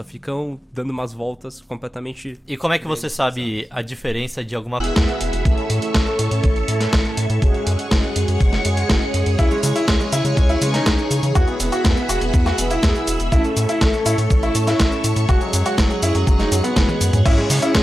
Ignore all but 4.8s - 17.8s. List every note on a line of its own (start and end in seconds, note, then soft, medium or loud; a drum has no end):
4.80 4.91 E1 medium
4.80 4.93 B3 medium
4.80 4.93 E4 medium
4.80 4.93 F#4 medium
4.80 4.93 G#4 loud
4.80 5.41 G#4 medium
4.80 7.38 E5 medium
4.80 5.43 F#5 medium
4.80 5.43 B5 medium
4.80 closed hi-hat medium
4.96 5.06 E2 medium
4.96 5.42 B3 medium
4.96 5.42 E4 medium
4.96 5.42 F#4 medium
4.96 5.42 G#4 loud
4.96 kick loud
4.96 snare loud
4.96 closed hi-hat medium
5.08 closed hi-hat soft
5.21 5.30 E1 medium
5.21 closed hi-hat medium
5.33 5.42 E1 loud
5.33 closed hi-hat medium
5.45 5.55 A1 loud
5.45 6.65 A3 loud
5.45 6.65 C#4 medium
5.45 6.65 E4 medium
5.45 6.65 A4 loud
5.45 7.40 A4 medium
5.45 7.40 C#5 medium
5.45 11.32 C#6 medium
5.45 kick loud
5.45 closed hi-hat medium
5.58 closed hi-hat soft
5.70 5.79 A2 loud
5.70 closed hi-hat medium
5.82 closed hi-hat medium
5.94 6.04 A1 medium
5.94 kick loud
5.94 snare loud
5.94 closed hi-hat medium
6.07 closed hi-hat soft
6.19 6.29 A2 medium
6.19 closed hi-hat loud
6.31 6.41 A2 medium
6.31 closed hi-hat medium
6.44 6.63 A1 medium
6.44 kick loud
6.44 closed hi-hat medium
6.56 closed hi-hat soft
6.68 6.87 A2 medium
6.68 7.39 A3 medium
6.68 7.39 C#4 medium
6.68 7.39 E4 medium
6.68 7.39 A4 medium
6.68 closed hi-hat medium
6.81 snare soft
6.81 closed hi-hat medium
6.93 7.02 A1 medium
6.93 kick loud
6.93 snare loud
6.93 closed hi-hat medium
7.05 closed hi-hat soft
7.17 7.27 A2 medium
7.17 closed hi-hat medium
7.30 7.39 A2 loud
7.30 closed hi-hat medium
7.42 7.52 F#1 medium
7.42 8.62 G#3 medium
7.42 8.62 C#4 medium
7.42 8.62 F#4 medium
7.42 8.62 G#4 loud
7.42 13.28 G#4 medium
7.42 11.32 C#5 medium
7.42 9.37 F#5 medium
7.42 kick loud
7.42 closed hi-hat soft
7.54 closed hi-hat soft
7.67 7.76 F#2 loud
7.67 closed hi-hat medium
7.79 closed hi-hat medium
7.91 8.01 F#1 loud
7.91 kick loud
7.91 snare loud
7.91 closed hi-hat soft
8.03 closed hi-hat soft
8.16 8.25 F#2 medium
8.16 closed hi-hat medium
8.28 8.38 F#2 medium
8.28 closed hi-hat medium
8.40 8.59 F#1 medium
8.40 kick loud
8.40 closed hi-hat soft
8.53 snare soft
8.53 closed hi-hat soft
8.65 8.84 F#2 medium
8.65 9.36 G#3 loud
8.65 9.36 C#4 medium
8.65 9.36 F#4 medium
8.65 9.36 G#4 loud
8.65 closed hi-hat medium
8.77 closed hi-hat medium
8.89 8.99 F#1 medium
8.89 kick loud
8.89 snare loud
8.89 closed hi-hat soft
9.02 closed hi-hat soft
9.14 9.24 F#2 medium
9.14 closed hi-hat medium
9.26 9.36 F#2 loud
9.26 closed hi-hat medium
9.39 9.48 C#2 medium
9.39 10.59 C#4 loud
9.39 10.59 E4 medium
9.39 9.48 E4 medium
9.39 10.59 G#4 medium
9.39 10.59 C#5 loud
9.39 11.34 G#5 medium
9.39 kick loud
9.39 closed hi-hat soft
9.39 cabasa soft
9.51 9.60 G#3 medium
9.51 closed hi-hat soft
9.51 cabasa soft
9.63 9.73 C#3 loud
9.63 9.72 G#3 medium
9.63 closed hi-hat medium
9.63 cabasa medium
9.76 9.85 E4 medium
9.76 closed hi-hat soft
9.76 cabasa soft
9.88 9.97 C#2 loud
9.88 9.97 G#3 medium
9.88 kick loud
9.88 snare loud
9.88 closed hi-hat soft
9.88 cabasa soft
10.00 10.09 G#3 medium
10.00 closed hi-hat soft
10.00 cabasa soft
10.12 10.22 C#3 medium
10.12 10.21 E4 medium
10.12 closed hi-hat medium
10.12 cabasa medium
10.25 10.34 C#3 medium
10.25 10.34 G#3 medium
10.25 closed hi-hat soft
10.25 cabasa soft
10.37 10.56 C#2 medium
10.37 10.46 G#3 medium
10.37 kick loud
10.37 closed hi-hat soft
10.37 cabasa soft
10.49 10.58 E4 medium
10.49 closed hi-hat soft
10.49 cabasa soft
10.61 10.81 C#3 medium
10.61 11.32 E3 medium
10.61 10.71 G#3 medium
10.61 11.32 C#4 medium
10.61 11.32 G#4 medium
10.61 11.32 C#5 medium
10.61 closed hi-hat medium
10.61 cabasa medium
10.74 11.26 D#4 medium
10.74 snare soft
10.74 closed hi-hat soft
10.74 cabasa soft
10.86 10.96 C#2 medium
10.86 kick loud
10.86 snare loud
10.86 closed hi-hat soft
10.86 cabasa soft
10.99 closed hi-hat soft
10.99 cabasa soft
11.11 11.20 C#3 medium
11.11 closed hi-hat medium
11.11 cabasa medium
11.23 11.33 C#3 loud
11.23 closed hi-hat soft
11.23 cabasa soft
11.35 11.45 E2 loud
11.35 12.55 B3 medium
11.35 12.55 E4 medium
11.35 12.55 F#4 medium
11.35 11.44 F#4 loud
11.35 12.55 G#4 loud
11.35 15.25 E5 medium
11.35 13.30 F#5 medium
11.35 13.30 B5 medium
11.35 kick loud
11.35 closed hi-hat soft
11.35 cabasa soft
11.48 11.57 B3 medium
11.48 closed hi-hat soft
11.48 cabasa soft
11.60 11.69 E1 loud
11.60 11.69 B3 medium
11.60 closed hi-hat medium
11.60 cabasa medium
11.72 11.81 F#4 medium
11.72 closed hi-hat soft
11.72 cabasa soft
11.85 11.94 E2 loud
11.85 11.94 B3 medium
11.85 kick loud
11.85 snare loud
11.85 closed hi-hat soft
11.85 cabasa soft
11.97 12.06 B3 medium
11.97 closed hi-hat soft
11.97 cabasa soft
12.09 12.19 E1 medium
12.09 12.18 F#4 medium
12.09 closed hi-hat medium
12.09 cabasa medium
12.21 12.31 E1 medium
12.21 12.30 B3 medium
12.21 closed hi-hat soft
12.21 cabasa soft
12.34 12.53 E2 medium
12.34 12.43 B3 medium
12.34 kick loud
12.34 closed hi-hat soft
12.34 cabasa soft
12.46 12.55 F#4 medium
12.46 snare soft
12.46 closed hi-hat soft
12.46 cabasa soft
12.58 12.77 E1 medium
12.58 12.80 B3 medium
12.58 12.67 B3 medium
12.58 12.80 E4 medium
12.58 12.80 F#4 medium
12.58 12.80 G#4 loud
12.58 closed hi-hat medium
12.58 cabasa medium
12.71 13.22 E4 medium
12.71 closed hi-hat medium
12.71 cabasa soft
12.83 12.92 E2 medium
12.83 13.29 B3 medium
12.83 13.29 E4 medium
12.83 13.29 F#4 medium
12.83 13.29 G#4 loud
12.83 kick loud
12.83 snare loud
12.83 closed hi-hat soft
12.83 cabasa soft
12.95 closed hi-hat soft
12.95 cabasa soft
13.07 13.17 E1 medium
13.07 closed hi-hat medium
13.07 cabasa medium
13.20 13.29 E1 loud
13.20 closed hi-hat soft
13.20 cabasa soft
13.32 13.42 A1 loud
13.32 14.52 A3 loud
13.32 14.52 C#4 medium
13.32 13.41 E4 loud
13.32 14.52 E4 medium
13.32 15.27 A4 medium
13.32 14.52 A4 loud
13.32 17.22 C#5 medium
13.32 17.22 C#6 medium
13.32 kick loud
13.32 closed hi-hat soft
13.32 cabasa soft
13.44 13.53 A3 medium
13.44 closed hi-hat soft
13.44 cabasa soft
13.57 13.66 A2 loud
13.57 13.66 A3 medium
13.57 closed hi-hat medium
13.57 cabasa medium
13.69 13.78 E4 medium
13.69 closed hi-hat medium
13.69 cabasa soft
13.81 13.91 A1 loud
13.81 13.90 A3 medium
13.81 kick loud
13.81 snare loud
13.81 closed hi-hat soft
13.81 cabasa soft
13.94 14.02 A3 medium
13.94 closed hi-hat soft
13.94 cabasa soft
14.06 14.15 A2 medium
14.06 14.15 E4 medium
14.06 closed hi-hat medium
14.06 cabasa medium
14.18 14.28 A2 medium
14.18 14.27 A3 medium
14.18 closed hi-hat medium
14.18 cabasa soft
14.30 14.50 A1 medium
14.30 14.40 A3 medium
14.30 kick loud
14.30 closed hi-hat soft
14.30 cabasa soft
14.43 14.52 E4 medium
14.43 closed hi-hat soft
14.43 cabasa soft
14.55 14.74 A2 medium
14.55 15.26 A3 medium
14.55 14.64 A3 medium
14.55 15.26 C#4 medium
14.55 15.26 E4 medium
14.55 15.26 A4 loud
14.55 closed hi-hat medium
14.55 cabasa medium
14.67 15.19 E4 medium
14.67 snare soft
14.67 closed hi-hat soft
14.67 cabasa soft
14.80 14.89 A1 medium
14.80 kick loud
14.80 snare loud
14.80 closed hi-hat medium
14.80 cabasa soft
14.92 closed hi-hat soft
14.92 cabasa soft
15.04 15.14 A2 medium
15.04 closed hi-hat medium
15.04 cabasa medium
15.16 15.26 A2 loud
15.16 closed hi-hat soft
15.16 cabasa soft
15.29 15.38 F#1 medium
15.29 16.49 G#3 medium
15.29 16.49 C#4 medium
15.29 16.49 F#4 medium
15.29 15.38 F#4 loud
15.29 17.24 G#4 medium
15.29 16.49 G#4 loud
15.29 17.24 F#5 medium
15.29 kick loud
15.29 closed hi-hat medium
15.29 cabasa soft
15.41 15.50 F#3 medium
15.41 closed hi-hat soft
15.41 cabasa soft
15.53 15.63 F#2 loud
15.53 15.62 F#3 medium
15.53 closed hi-hat medium
15.53 cabasa medium
15.66 15.75 F#4 medium
15.66 closed hi-hat medium
15.66 cabasa soft
15.78 15.88 F#1 loud
15.78 15.87 F#3 medium
15.78 kick loud
15.78 snare loud
15.78 closed hi-hat medium
15.78 cabasa soft
15.90 15.99 F#3 medium
15.90 closed hi-hat soft
15.90 cabasa soft
16.02 16.12 F#2 medium
16.02 16.12 E4 medium
16.02 closed hi-hat medium
16.02 cabasa medium
16.15 16.24 F#2 medium
16.15 16.24 F#3 medium
16.15 closed hi-hat medium
16.15 cabasa soft
16.27 16.46 F#1 loud
16.27 16.36 F#3 medium
16.27 kick loud
16.27 closed hi-hat medium
16.27 cabasa soft
16.39 16.48 D#4 medium
16.39 snare soft
16.39 closed hi-hat soft
16.39 cabasa soft
16.52 16.61 F#2 loud
16.52 16.61 F#3 medium
16.52 17.23 G#3 loud
16.52 17.23 C#4 medium
16.52 17.23 F#4 medium
16.52 17.23 G#4 loud
16.52 closed hi-hat loud
16.52 cabasa medium
16.64 17.16 B3 medium
16.64 closed hi-hat medium
16.64 cabasa soft
16.76 16.86 F#1 loud
16.76 kick loud
16.76 snare loud
16.76 closed hi-hat medium
16.76 high tom medium
16.76 cabasa soft
16.89 closed hi-hat soft
16.89 high tom medium
16.89 cabasa soft
17.01 17.10 F#2 loud
17.01 closed hi-hat medium
17.01 cabasa medium
17.13 17.23 F#2 medium
17.13 closed hi-hat medium
17.13 mid tom medium
17.13 cabasa soft
17.25 17.35 C#2 loud
17.25 17.34 C#4 medium
17.25 17.83 C#4 loud
17.25 17.34 E4 loud
17.25 17.83 E4 medium
17.25 17.83 G#4 medium
17.25 17.83 C#5 loud
17.25 17.83 C#5 medium
17.25 17.83 G#5 medium
17.25 17.83 C#6 medium
17.25 kick loud
17.25 closed hi-hat medium
17.25 crash loud
17.25 cabasa soft
17.38 17.47 G#3 medium
17.38 closed hi-hat soft
17.50 17.60 C#3 loud
17.50 17.59 G#3 medium
17.50 open hi-hat loud
17.50 cabasa medium
17.62 17.71 C#4 medium
17.62 17.71 E4 loud
17.62 closed hi-hat medium
17.62 cabasa soft
17.75 17.83 C#2 loud
17.75 17.83 G#3 medium
17.75 kick loud
17.75 snare loud
17.75 closed hi-hat medium
17.75 cabasa soft